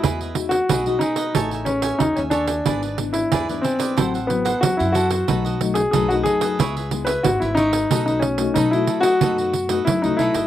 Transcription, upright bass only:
\new Staff \with { instrumentName = "Upright bass" } { \clef bass \time 4/4 \key e \major \tempo 4 = 92 e,4 b,,8 r8 a,,4 e,16 dis,8. | gis,,4 e,8 r8 a,,4 e,16 fis,8. | b,,4 b,,8 r8 cis,4 gis,,16 gis,,8. | b,,4 b,8 r8 fis,4 fis,16 cis,16 b,,16 a,,16 | }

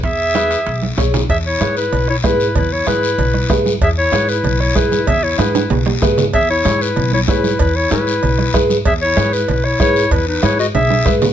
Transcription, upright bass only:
\new Staff \with { instrumentName = "Upright bass" } { \clef bass \time 4/4 \key e \major \tempo 4 = 190 e,2 b,,4 b,,4 | e,4 gis,4 b,,4 gis,4 | e,4 gis,4 b,,4 gis,4 | e,4 gis,4 b,,4 gis,4 |
e,4 gis,4 b,,4 gis,4 | e,4 gis,4 b,,4 gis,4 | e,4 gis,4 b,,4 gis,4 | e,4 gis,4 b,,4 gis,4 |
e,4 gis,4 b,,4 gis,4 | }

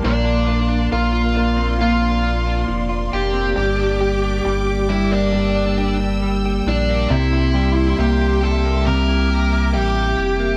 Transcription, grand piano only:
\new Staff \with { instrumentName = "Grand piano" } { \clef bass \time 4/4 \key bes \lydian \tempo 4 = 68 bes8 bes8 bes8 bes8 bes2 | g8 g8 g8 g8 g2 | c8 g8 bes8 g8 c2 | }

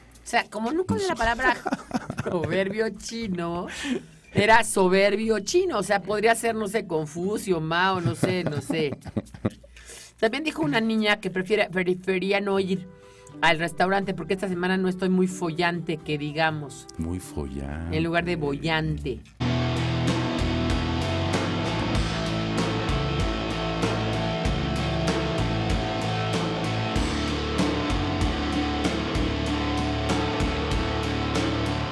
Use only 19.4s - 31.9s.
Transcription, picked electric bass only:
\new Staff \with { instrumentName = "Picked electric bass" } { \clef bass \time 4/4 \key a \mixolydian \tempo 4 = 96 e,,4. e,,8 e,,8 fis,,8 g,,8 a,,8 | a,,4. cis,8 a,,2 | cis,4. a,,8 a,,2 | d,,4. fis,,8 d,,4. d,,8~ |
d,,4. d,,8 d,,2 | }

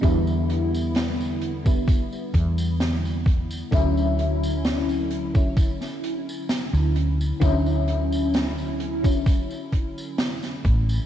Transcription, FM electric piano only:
\new Staff \with { instrumentName = "FM electric piano" } { \time 4/4 \key d \major \tempo 4 = 65 <d g b e'>4.~ <d g b e'>16 <d g b e'>2~ <d g b e'>16 | <d fis cis' e'>4.~ <d fis cis' e'>16 <d fis cis' e'>2~ <d fis cis' e'>16 | <d fis cis' e'>4.~ <d fis cis' e'>16 <d fis cis' e'>2~ <d fis cis' e'>16 | }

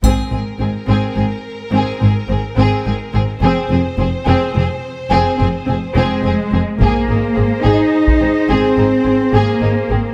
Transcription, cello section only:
\new Staff \with { instrumentName = "Cello section" } { \clef bass \time 12/8 \key aes \mixolydian \tempo 4. = 71 << { r1. | r1 r8 aes4. | bes4. ees'4. c'4. bes4. | } \\ { aes,8 aes,8 aes,8 aes,8 aes,8 r8 aes,8 aes,8 aes,8 aes,8 aes,8 aes,8 | f,8 f,8 f,8 f,8 f,8 r8 f,8 f,8 f,8 f,8 f,8 f,8 | r1. | } >> }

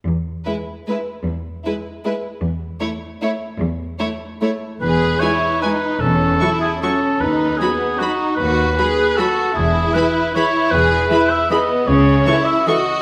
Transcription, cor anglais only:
\new Staff \with { instrumentName = "Cor anglais" } { \time 3/4 \key e \major \tempo 4 = 152 r2. | r2. | r2. | r2. |
b'4 cis''4 b'4 | a'4. gis'8 a'4 | b'4 gis'4 fis'4 | b'2 a'4 |
gis'4 b'4 cis''4 | b'4. e''8 dis''4 | cis''4. e''8 dis''4 | }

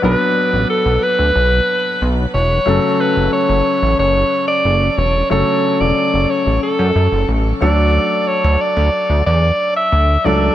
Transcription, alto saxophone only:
\new Staff \with { instrumentName = "Alto saxophone" } { \time 4/4 \key fis \phrygian \tempo 4 = 91 b'4 a'8 b'4. r8 cis''8~ | cis''8 b'8 cis''4 cis''8. d''8. cis''8 | cis''8. d''8. cis''8 a'4 r8 d''8~ | d''8 cis''8 d''4 d''8. e''8. d''8 | }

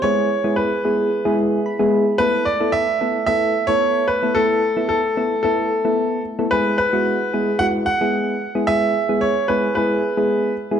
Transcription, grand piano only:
\new Staff \with { instrumentName = "Grand piano" } { \time 4/4 \key a \major \tempo 4 = 111 cis''4 b'4. r4. | b'8 d''8 e''4 e''8. cis''8. b'8 | a'4 a'4 a'4. r8 | b'8 b'4. fis''8 fis''4. |
e''4 cis''8 b'8 b'4. r8 | }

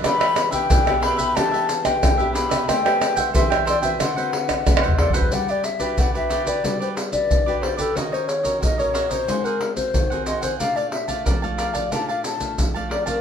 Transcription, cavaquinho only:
\new Staff \with { instrumentName = "Cavaquinho" } { \time 4/4 \key g \major \tempo 4 = 91 <d' g' b' e''>16 <g' b' e''>16 r16 <g' b' e''>16 <d' g' b' e''>16 <g' b' e''>16 <d' g' b' e''>16 <g' b' e''>16 <d' g' b' e''>16 <g' b' e''>16 r8. <g' b' e''>16 <d' g' b' e''>16 <g' b' e''>16 | <a' c'' e'' g''>16 <c'' e'' g''>16 r16 <c'' e'' g''>16 <a' c'' e'' g''>16 <c'' e'' g''>16 <a' c'' e'' g''>16 <c'' e'' g''>16 <d' a' c'' fis''>16 <a' c'' fis''>16 r8. <a' c'' fis''>16 <d' a' c'' fis''>16 <a' c'' fis''>16 | <fis' g' b' d''>16 <g' b' d''>16 r16 <g' b' d''>16 <fis' g' b' d''>16 <g' b' d''>16 <fis' g' b' d''>16 <g' b' d''>16 <fis' g' b' d''>16 <g' b' d''>16 r8. <g' b' d''>16 <fis' g' b' d''>16 <g' b' d''>16 | <ges' bes' des'' ees''>16 <bes' des'' ees''>16 r16 <bes' des'' ees''>16 <ges' bes' des'' ees''>16 <bes' des'' ees''>16 <ges' bes' des'' ees''>16 <bes' des'' ees''>16 <ges' aes' c'' ges''>16 <aes' c'' ges''>16 r8. <aes' c'' ges''>16 <ges' aes' c'' ges''>16 <aes' c'' ges''>16 |
<bes' d'' f'' a''>16 <d'' f'' a''>16 r16 <d'' f'' a''>16 <bes' d'' f'' a''>16 <d'' f'' a''>16 <bes' d'' f'' a''>16 <d'' f'' a''>16 <bes' d'' f'' a''>16 <d'' f'' a''>16 r8. <d'' f'' a''>16 <bes' d'' f'' a''>16 <d'' f'' a''>16 | }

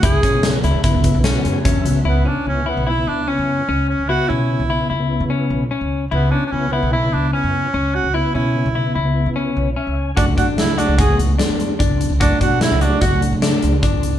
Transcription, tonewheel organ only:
<<
  \new Staff \with { instrumentName = "Tonewheel organ" } { \time 5/4 \key cis \phrygian \tempo 4 = 148 r2. r8 gis''8 e''4 | r1 r4 | r1 r4 | r1 r4 |
r2. r8 cis''8 e''8 gis''8 | r1 r4 | r1 r4 | }
  \new Staff \with { instrumentName = "Tonewheel organ" } { \time 5/4 \key cis \phrygian r8. <cis b e'>4 r16 <cis b e'>4 r16 <cis b fis'>4 r16 <cis b fis'>8 | <cis b e'>8. r16 <cis b e'>8 <cis b e'>8 r16 <cis b e'>4. r4 r16 | <cis b fis'>8. r16 <cis b e'>8 <cis b e'>8 r16 <cis b e'>4. r4 r16 | <cis b e'>8. r16 <cis b e'>8 <cis b e'>8 r16 <cis b e'>4. r4 r16 |
<cis b e'>8. r16 <cis b e'>8 <cis b e'>8 r16 <cis b e'>4. r4 r16 | <fis a d'>8. r16 <fis a d'>8 <fis a d'>8 r16 <fis a b>4. r4 r16 | <fis a d'>8. r16 <fis a cis'>8 <fis a d'>8 r16 <fis a d'>4. r4 r16 | }
>>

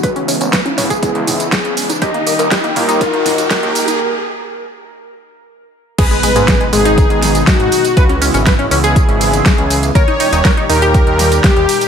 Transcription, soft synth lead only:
\new Staff \with { instrumentName = "Soft synth lead" } { \time 4/4 \key gis \minor \tempo 4 = 121 fis'8 r2. r8 | dis''4. ais'4. ais'4~ | ais'8 r2. r8 | b'4. gis'4. fis'4~ |
fis'8 r2. r8 | cis''4. ais'4. g'4 | }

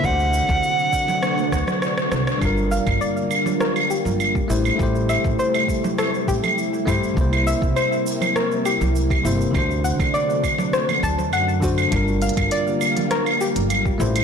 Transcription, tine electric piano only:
\new Staff \with { instrumentName = "Tine electric piano" } { \time 4/4 \key g \dorian \tempo 4 = 101 <d d' fis' c''>2.~ <d d' fis' c''>8 r8 | <g d' f' bes'>2.~ <g d' f' bes'>8 <a e' g' c''>8 | <a e' g' c''>2.~ <a e' g' c''>8 <a e' g' c''>8 | <c bes e' c''>2.~ <c bes e' c''>8 <c bes e' c''>8 |
<d d' fis' c''>2.~ <d d' fis' c''>8 <d d' fis' c''>8 | <g d' f' bes'>2.~ <g d' f' bes'>8 <a e' g' c''>8 | }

